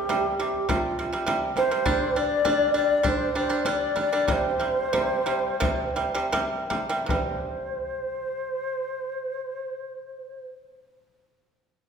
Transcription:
Already playing: G4
0.09 C3 G3, frame drum
0.38 C3 G3 G4, frame drum
0.54 frame drum
0.68 C3 G3 F4, frame drum
0.99 C3 G3
1.13 C3 G3, frame drum
1.26 C3 G3, frame drum
1.56 C3 G3 C5, frame drum
1.71 C3 G3
1.85 G3 D4, frame drum
2.16 G3 D4 D5
2.45 G3 D4, frame drum
2.74 G3 D4 D5, frame drum
2.90 frame drum
3.03 G3 D4 C5, frame drum
3.35 G3 D4 C5
3.49 G3 D4, frame drum
3.65 G3 D4 D5, frame drum
3.96 G3 D4, frame drum
4.00 D5
4.13 G3 D4
4.28 C3 G3, frame drum
4.32 C5
4.60 C3 G3
4.93 C3 G3, frame drum
5.26 C3 G3, frame drum
5.45 frame drum
5.60 C3 G3, frame drum
5.96 C3 G3
6.15 C3 G3, frame drum
6.32 C3 G3, frame drum
6.70 C3 G3, frame drum
6.89 C3 G3
7.06 C3 C5, frame drum
7.10 G3

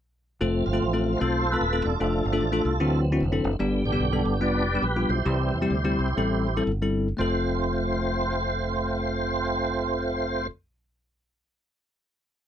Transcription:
0.41 F1 F3 A3 C4 F4 A4
0.66 G1 A3 C4 F4
0.73 A3 C4 F4 A4
0.82 A1
0.93 A3 C4 F4 A4
1.06 F3 A3 C4
1.19 B1 A3 C4 F4 A4 C5
1.52 A3 C4 F4 A4 B4
1.61 D#1
1.73 A3 C4 F4 A4
1.84 E1 D4 F4 A4
2.00 F1 F3 A3 D4 F4 A4
2.25 G1
2.33 A3 D4 F4 A4
2.40 A1
2.52 A3 D4 F4 A4
2.65 C2
2.80 D2 D3 E3 F#3 C4 D4 E4 F#4
3.12 C4 D4 E4 F#4
3.20 F1
3.32 C4 D4 E4 A4
3.44 F#1
3.59 G1 G2 D3 G3 B3 D4 G4
3.85 A1 B3 D4 G4
3.92 G3 B3 D4 G4
4.00 B1
4.13 G3 B3 D4 A4
4.25 G1
4.40 F1 G3 B3 D4 F4 G4 B4 D5
4.75 G3 B3 D4 G4
4.82 A#1 B4
4.96 G3 B3 D4 F4
5.09 B1 E4 G4 C5
5.25 C2 C3 E3 G3 C4 E4 G4
5.54 E2
5.62 G3 C4 E4 G4
5.71 D2
5.85 G3 C4 E4 G4
5.99 C2
6.17 A1 G3 C4 E4 A4
6.57 G3 C4 E4 A4
6.67 G1
6.82 G3 C4 E4 A4
7.17 F1 F2 A3 C4 F4 C5
7.21 A4

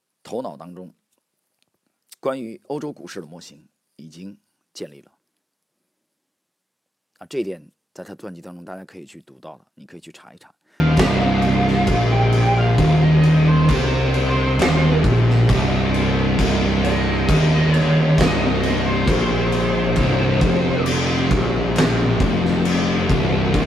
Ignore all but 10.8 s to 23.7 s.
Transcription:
Already playing: D#1 D#2 C3 D3 G3 F5
10.97 C1 C2, kick, snare, crash
11.42 crash
11.67 snare
11.87 A#1 A#2, kick, crash
12.12 G5
12.32 crash
12.58 F5
12.78 D#1 D#2, kick, crash
13.02 D#5
13.23 crash
13.48 C5
13.69 C2 C3, kick, crash
14.14 C5, crash
14.57 D#1 D#2, crash
14.62 snare
15.04 A#1 A#2, kick, crash
15.30 snare
15.49 C1 C2, kick, crash
15.94 crash
16.39 C1 C2, kick, crash
16.84 D#5, crash
17.29 D#1 D#2, kick, crash
17.73 C#5, crash
18.18 C1 C2 D#5, kick, snare, crash
18.41 D#5
18.63 crash
18.86 C5
19.08 A#1 A#2 C5, kick, crash
19.52 crash
19.96 C1 C2, kick, crash
20.41 F1 F2, kick, crash
20.86 crash
21.31 A#1 A#2, kick, crash
21.76 snare, crash
22.20 F1 F2, kick, crash
22.45 snare
22.65 crash
23.09 C1 C2, kick, crash
23.54 C1 C2, kick, crash

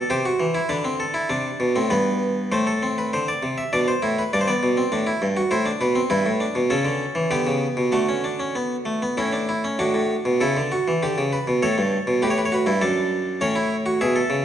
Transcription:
0.10 C3 G4 C5
0.25 F#4
0.40 E3
0.55 E4
0.69 D3 D4 B4
0.85 C4
1.00 A4
1.14 E4
1.30 C3 D4
1.60 B2
1.76 A2 C4
1.90 G2 B3 B4
2.52 A2 A3 C5
2.67 A4
2.83 C4
2.98 B4
3.13 D3 C5
3.28 D5
3.43 C3
3.58 E5
3.73 B2 D4 D5
3.88 C5
4.02 A2 E4
4.19 B4
4.33 G2 D4 D5
4.41 C5
4.47 B3 D5
4.63 B2
4.77 C4
4.92 A2 D4
5.07 E4
5.22 G2
5.37 F#4
5.51 A2 E4 C5
5.66 D4
5.81 B2 B4
5.95 C4
6.10 G2 E4 B4
6.26 A2
6.40 D4
6.55 B2
6.70 C#3 C#4 A4
6.85 D3
7.15 E3
7.31 D3 B3 G4
7.47 C#3
7.77 B2
7.92 D3 A3 F#4
8.09 C#4
8.24 D4
8.39 C#4
8.55 B3
8.85 A3
9.02 B3
9.17 A2 C#4 E4
9.33 D4
9.49 E4
9.64 C#4
9.79 A2 D4 F#4
9.94 A2
10.25 B2
10.41 C#3 E4 A4
10.57 D3
10.72 F#4
10.88 E3
11.03 D3 G4
11.18 C#3
11.32 B4
11.47 B2
11.62 A2 A4 C#5
11.78 G2
12.07 B2
12.22 A2 G4 B4
12.30 C#5
12.38 B4
12.45 C#5
12.52 F#4 B4
12.66 G2 E4
12.81 F#2 D4 A4
13.41 A2 C#4 C#5
13.56 E4
13.86 F#4
14.01 B2 G#4 E5
14.16 A4
14.30 C#3

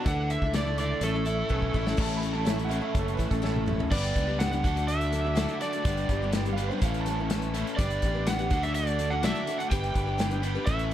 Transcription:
Already playing: D6
0.04 D2 D3 E3 A3 E4 A4 D5 E5 F#5, kick, closed hi-hat
0.09 E4 A4
0.30 E5, closed hi-hat
0.42 C#2 A3 E4 A4, kick
0.53 D3 E3 A3 E4 A4 D5, snare, closed hi-hat
0.66 A3 E4 A4
0.78 D3 E4 A4 D5, closed hi-hat
1.00 A1 A2 E3 A3 C#4 E4 A4 C#5 C#6, closed hi-hat
1.14 A3 C#4 E4 A4
1.25 A3 C#4 E4 A4, closed hi-hat
1.49 B1 A2 E3 A3 C#4 E4 A4 B4, kick
1.62 kick
1.74 A1 A3 C#4 E4 A4, kick
1.86 A3 C#4 E4 A4, snare
1.97 A1 A2 E3 A3 C#4 E4 A4 C#5 E5 A5 C#6, kick, crash
2.11 closed hi-hat
2.17 B5
2.21 A3 C#4 E4 A4, closed hi-hat
2.33 A3 C#4 E4 A4 A5
2.45 A2 E3 A3 C#4 E4 A4 C#5 E5, snare, closed hi-hat
2.59 closed hi-hat
2.65 A3 F#5
2.69 A2 E3 C#4 E4 A4, closed hi-hat
2.80 A3 C#4 E4 A4 E5
2.94 F#1 C#4 E4 A4 C#5, kick, closed hi-hat
2.99 A4
3.08 closed hi-hat
3.14 A3 B4
3.18 A1 C#4 E4 A4, kick, closed hi-hat
3.30 A1 A3 C#4 E4 A4, kick, closed hi-hat
3.42 A2 E3 A3 C#4 E4 A4 C#5, snare
3.56 high tom
3.66 A3 C#4 E4 A4, mid tom
3.79 A3 C#4 E4 A4, floor tom
3.91 G1 G2 D3 G3 B3 D4 G4 B4 D5 G5 D6, kick, crash
4.04 closed hi-hat
4.14 C#2 G3 B3 D4 G4, kick, closed hi-hat
4.27 G3 B3 D4 G4
4.39 G2 D3 G3 B3 D4 G4 F#5, snare, closed hi-hat
4.52 G3 B3 D4 G4, closed hi-hat
4.63 D2 D3 F#3 A3 D4 F#4 A4 F#5, kick, closed hi-hat
4.75 A3 D4 F#4, closed hi-hat
4.88 E5, closed hi-hat
5.01 closed hi-hat
5.12 F#3 A3 D4 F#4, closed hi-hat
5.24 A3 D4 F#4
5.35 D3 F#3 A3 D4 F#4, snare, closed hi-hat
5.40 A4
5.48 closed hi-hat
5.61 F#3 A3 D4 F#4 D5, closed hi-hat
5.73 A3 D4 F#4, closed hi-hat
5.83 G1 G2 D3 G3 B4 G5, kick, closed hi-hat
5.87 B3 D4 G4 B4
5.97 closed hi-hat
6.09 G1 G3 B3 D4 G4, kick, closed hi-hat
6.22 G3 B3 D4 G4
6.33 G2 D3 G3 B3 D4 G4 D5, snare, closed hi-hat
6.46 G3 B3 D4 G4, closed hi-hat
6.53 F5
6.57 G3 B3 D4 G4 B4, closed hi-hat
6.62 B4
6.68 D4 G4 C5
6.72 G3 B3
6.81 A1 A2 A3 C#4 E4 A4 B4 F5 A5 C#6, kick, closed hi-hat
6.94 closed hi-hat
7.00 A5
7.06 A3 C#4 E4 B4, snare, closed hi-hat
7.19 C#4 E4 B4
7.30 A3 C#4 E4 B4, snare, closed hi-hat
7.42 closed hi-hat
7.54 A2 A3 C#4 E4 A4, closed hi-hat
7.58 B4
7.67 closed hi-hat
7.76 G1 G3 B3 D4 G4 B4 D5 G5 D6, kick, closed hi-hat
7.90 closed hi-hat
8.02 A1 B3 D4 G4 B4, kick, closed hi-hat
8.15 D4 G4 B4
8.27 G3 B3 D4 G4 B4 F#5, snare, closed hi-hat
8.38 D4 G4 B4, closed hi-hat
8.50 D2 D3 A3 D4 F#4 A4 D5 F#5, kick, closed hi-hat
8.63 A3 D4 F#4 D5 E5, closed hi-hat
8.74 D5, closed hi-hat
8.87 closed hi-hat
8.99 A3 D4 F#4 D5, closed hi-hat
9.10 A3 D4 F#4 D5 F#5
9.23 D3 F#3 A3 D4 F#4 A4 D5 E5, snare, closed hi-hat
9.35 closed hi-hat
9.47 A3 D4 F#4 D5, closed hi-hat
9.58 A3 D4 F#4 D5 F#5, closed hi-hat
9.70 G1 G3 B3 D4 G4 B4 G5, kick, closed hi-hat
9.84 closed hi-hat
9.94 G1 B3 D4 G4 B4, kick, closed hi-hat
10.06 D4 G4 B4
10.18 G3 B3 D4 G4 B4, snare, closed hi-hat
10.31 D4 G4 B4, closed hi-hat
10.43 G3 B3 D4 G4 B4, closed hi-hat
10.55 D4 G4 B4
10.66 A1 A2 A3 C#4 E4 A4 B4 E5 C#6, kick, closed hi-hat
10.70 A5
10.79 closed hi-hat

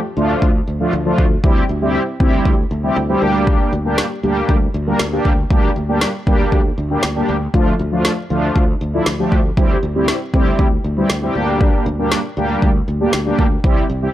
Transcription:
0.17 D2 F3 A3 D4 F4
0.42 D2, kick
0.68 D2
0.80 F3 A3 D4 F4
0.93 D2
1.06 F3 A3 D4 F4
1.18 D2, kick
1.44 D2 G3 C4 E4 G4, kick
1.69 D2
1.82 G3 C4 E4 G4
2.20 D2 G3 C4 E4 G4, kick
2.45 D2, kick
2.71 D2
2.83 G3 C4 E4 G4
2.96 D2
3.09 G3 C4 E4 G4
3.22 D2 G3 A#3 D4 G4
3.47 kick
3.73 D2
3.85 G3 A#3 D4 G4
3.98 snare
4.23 D2 G3 A#3 D4 G4
4.49 D2, kick
4.74 D2
4.87 G3 A#3 D4 A#4
4.99 D2, snare
5.12 G3 A#3 D4 G4
5.25 D2, kick
5.51 D2 G3 A#3 D4 G4, kick
5.76 D2
5.89 G3 A#3 D4 G4
6.01 snare
6.27 D2 G3 A#3 D4 G4, kick
6.52 D2, kick
6.78 D2
6.90 G3 A#3 D4 G4
7.03 D2, snare
7.16 G3 A#3 D4 G4
7.29 D2
7.54 D2 F3 A3 D4 F4, kick
7.79 D2
7.92 F3 A3 D4 F4
8.05 snare
8.30 D2 F3 A3 D4 F4
8.56 D2, kick
8.81 D2
8.94 F3 A3 D4 E4
9.06 D2, snare
9.19 F3 A3 D4 G4
9.32 D2, kick
9.57 D2 G3 C4 E4 G4, kick
9.83 D2
9.96 G3 C4 E4 G4
10.08 snare
10.34 D2 G3 C4 E4 G4, kick
10.59 D2, kick
10.84 D2
10.97 G3 C4 E4 G4
11.10 D2, snare
11.23 G3 C4 E4 G4
11.35 D2 G3 A#3 D4 G4
11.61 kick
11.86 D2
11.99 G3 A#3 D4 G4
12.12 snare
12.37 D2 G3 A#3 D4 G4
12.62 D2, kick
12.88 D2
13.01 G3 A#3 D4 G4
13.13 D2, snare
13.26 G3 A#3 D4 G4
13.39 D2, kick
13.64 C2 G3 C4 E4 G4, kick
13.90 C2
14.02 G3 C4 E4 G4

